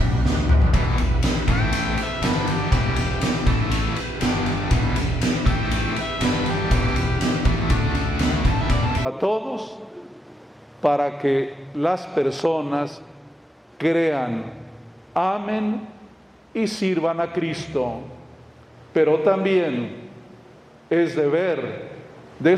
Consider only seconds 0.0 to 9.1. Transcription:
0.00 B1 D4 F#4 G4 B4
0.23 D2 D4 F#4 G4 B4, snare
0.49 E2 D4 F#4 G4 B4, mid tom
0.62 floor tom
0.73 E1 E2 B2 E3 B3 E4 G4 B4, kick, ride
0.98 E1 E2 B2 B3 E4 G4 B4, ride
1.23 B3 E4 G4 B4, snare, ride
1.47 A1 A2 E3 A3 E4 A4 E5, kick, ride
1.53 G5
1.73 ride
1.96 B3 E4 G4 B4, muted fingered electric bass stroke, muted overdriven electric guitar stroke, ride
2.02 A4 C5 E5
2.22 G1 G2 D3 G3 D4 G4 D5, snare, ride
2.28 B4
2.46 G3 D4 G4 D5, ride
2.52 G4
2.70 E1 E2 B2 E3 B3 E4 G4 B4, kick, ride
2.96 E1 E2 B2 B3 E4 G4 B4, ride
3.19 B3 E4 G4 D5, snare, ride
3.36 snare
3.46 A1 A2 E3 A3 E4 A4 E5, kick, snare, ride
3.71 ride
3.95 B3 E4 G4 B4, muted overdriven electric guitar stroke, muted fingered electric bass stroke, ride
4.20 G1 G2 D3 G3 D4 G4 D5, snare, ride
4.44 G3 D4 G4 D5, ride
4.69 E1 E2 B2 E3 B3 E4 G4 B4, kick, ride
4.94 E1 E2 B2 B3 E4 G4 A4, ride
5.20 B3 E4 G4 D5, snare, ride
5.45 A1 A2 E3 A3 E4 A4 E5, kick, ride
5.50 G5
5.71 ride
5.96 B3 E4 G4 B4, muted fingered electric bass stroke, muted overdriven electric guitar stroke, ride
6.02 E5
6.21 G1 G2 D3 G3 D4 G4 D5, snare, ride
6.26 B4
6.45 G3 D4 G4 B4, ride
6.50 G4
6.70 E1 E2 B2 E3 B3 E4 G4 B4, kick, ride
6.95 E1 E2 B2 B3 E4 G4 B4, ride
7.19 B3 E4 G4 B4, snare, ride
7.45 A1 A2 E3 A3 B3 E4 G4 A4, kick, ride
7.70 D2 D3 A3 D4 A4 D5, kick, ride
7.95 A3 D4 A4 D5, ride
8.19 A3 D4 A4 B4, snare, ride
8.44 G1 G2 D3 G3 B3 G4 B4, kick, ride
8.49 A5
8.62 E5
8.69 E1 E2 B2 E3 D5, kick, ride
8.85 A5
8.93 E1 E2 B2 B3 E4 G4 D5, ride
8.98 E5

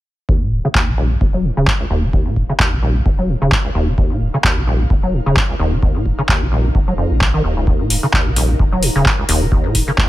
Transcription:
0.29 D#2 D#4, kick
0.42 A#2
0.52 D#1 G#2
0.65 C#3
0.69 A#4
0.75 D#2, kick, clap
0.85 A#1 D#3 F5
0.98 D#1
1.11 D#3
1.21 D#1 D#2, kick
1.34 F#3
1.44 G#2
1.57 D#1 C#3
1.67 D#2, kick, clap
1.80 C#2
1.90 D#1 D#2
2.03 D#3
2.13 D#2, kick
2.26 A#2
2.36 D#1 G#2, kick
2.49 C#3
2.60 D#2, kick, clap
2.72 A#1 D#3
2.83 D#1
2.96 D#3
3.06 D#1 D#2, kick
3.19 F#3
3.29 G#2
3.42 D#1 C#3
3.52 D#2, kick, clap
3.65 C#2
3.75 D#1 D#2
3.88 D#3
3.98 D#2, kick
4.11 A#2
4.21 D#1 G#2
4.34 C#3
4.44 D#2, kick, clap
4.57 A#1 D#3
4.67 D#1
4.80 D#3
4.90 D#1 D#2, kick
5.03 F#3
5.13 G#2
5.26 D#1 C#3
5.36 D#2, kick, clap
5.49 C#2
5.59 D#1 D#2
5.72 D#3
5.83 D#2, kick
5.96 A#2
6.06 D#1 G#2, kick
6.19 C#3
6.29 D#2, kick, clap
6.42 A#1 D#3
6.52 D#1
6.65 D#3
6.75 D#1 D#2, kick
6.88 F#3
6.98 F2
7.11 D#1 A#1
7.21 D#2, kick, clap
7.34 D#3
7.44 D#1 D#2
7.57 C#2
7.67 D#2, kick
7.80 A#2
7.90 D#1 G#2, open hi-hat
8.03 C#3
8.13 D#2, kick, clap
8.23 A#1 D#3 A#5
8.36 D#1, open hi-hat
8.49 D#3
8.59 D#1 D#2, kick
8.72 F#3
8.83 G#2, open hi-hat
8.95 D#1 C#3
9.06 D#2, kick, clap
9.19 C#2
9.29 D#1 D#2, open hi-hat
9.42 D#3
9.52 D#2, kick
9.65 A#2
9.75 D#1 G#2, kick, open hi-hat
9.88 C#3
9.98 D#2, kick, clap

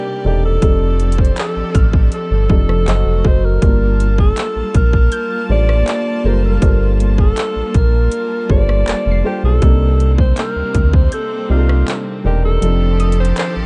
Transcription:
Already playing: C3 G3 A#3 C4 D4 D#4 G4 A#4 D5
0.24 E1 C3 C4 D4 D#4 G4 A4
0.46 A4
0.61 F1 F3 C4 D4 D#4 G4 A4, kick, closed hi-hat
1.00 closed hi-hat
1.12 closed hi-hat
1.18 C5, kick
1.25 closed hi-hat
1.37 A4, clap, closed hi-hat
1.56 A1
1.75 A1 F6, kick, closed hi-hat
1.93 kick
2.12 A4, closed hi-hat
2.31 G1
2.49 F1 F3 C4 D4 D#4 G4 A4, kick
2.68 F1, cross-stick
2.86 F#1 F#3 A3 F#4 A4 C5 D#5, clap, closed hi-hat
3.06 F1
3.24 F#1 F#3 F#4 A4 C5 D#5, kick
3.45 A#4
3.61 G1 G3 A#3 D4 F4 G4 A5, kick, closed hi-hat
4.00 closed hi-hat
4.18 A4, kick
4.37 clap, closed hi-hat
4.56 A#1
4.74 A#1 A#4, kick, closed hi-hat
4.93 kick
5.12 G6, closed hi-hat
5.49 A1 G3 D4 F4 A4 C5 D5
5.69 cross-stick
5.88 clap, closed hi-hat
6.24 F#1 G3 D4 F4 A4 A#4 C5
6.45 A#4
6.61 G1 G3 D4 F4 A4 C5, kick, closed hi-hat
7.00 closed hi-hat
7.18 A4, kick
7.37 clap, closed hi-hat
7.56 A#1
7.74 A#1 A#4, kick, closed hi-hat
8.12 closed hi-hat
8.49 G1 G3 D4 F4 A4 B4 D5, kick
8.57 C5
8.69 cross-stick
8.87 F1 A6, clap, closed hi-hat
9.06 F1
9.11 C7
9.24 G3 D4 F4 G4 A4 C5
9.43 B1 A4
9.61 C2 C3 A#3 C4 D4 D#4, kick, closed hi-hat
10.00 closed hi-hat
10.18 C5, kick
10.37 A#4 G6, clap, closed hi-hat
10.56 D2
10.75 D2, kick, closed hi-hat
10.93 C5, kick
11.12 A4 G6, closed hi-hat
11.49 C2 C3 C4 D4 D#4 F4 G4
11.57 A4
11.69 cross-stick
11.88 clap, closed hi-hat
12.24 E1 C3 C4 D4 D#4 G4 A#4
12.45 A4
12.61 F1 D#3 F3 C4 D4 D#4 G4 A4, closed hi-hat
13.00 D#6, closed hi-hat
13.12 closed hi-hat
13.20 C5
13.25 closed hi-hat
13.37 C5, clap, closed hi-hat
13.56 A1

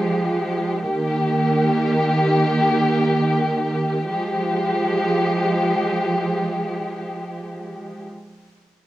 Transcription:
Already playing: F3 G#3 F4 G4
0.81 D#3 A#3 G4
4.07 F3 G#3 G4

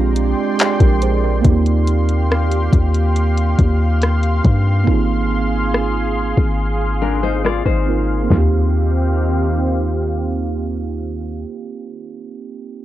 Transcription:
Already playing: A#1 G#3 C4 D4 F4 G4 D5 G5 C6
0.16 closed hi-hat
0.59 G4, clap, closed hi-hat
0.80 A#1 G4 A#4, kick, closed hi-hat
1.02 G#4 C5, closed hi-hat
1.23 A#4 D5
1.41 D#2 A#3 C4 D#4 G4 F5 C6, kick, closed hi-hat
1.47 F4 G4
1.66 closed hi-hat
1.87 closed hi-hat
2.09 closed hi-hat
2.32 cross-stick
2.51 closed hi-hat
2.73 D#2, kick, closed hi-hat
2.94 closed hi-hat
3.16 closed hi-hat
3.37 closed hi-hat
3.59 D#2, kick, closed hi-hat
4.02 cross-stick, closed hi-hat
4.23 closed hi-hat
4.44 G2, kick, closed hi-hat
4.84 G#1 A#3 C4 D#4 G#4, kick
4.89 F4 G#4
5.74 cross-stick
6.37 G#1, kick
7.02 D4 A#4
7.23 D#4 C5
7.45 F4 D5, cross-stick
7.66 G#1 D#4 C5, kick
7.86 A#3 C4 D#4 F4 A#4
8.23 A#3 C4
8.30 D#2 D#3 C4 D#4 G4 F5, snare, floor tom
8.34 F4 G4

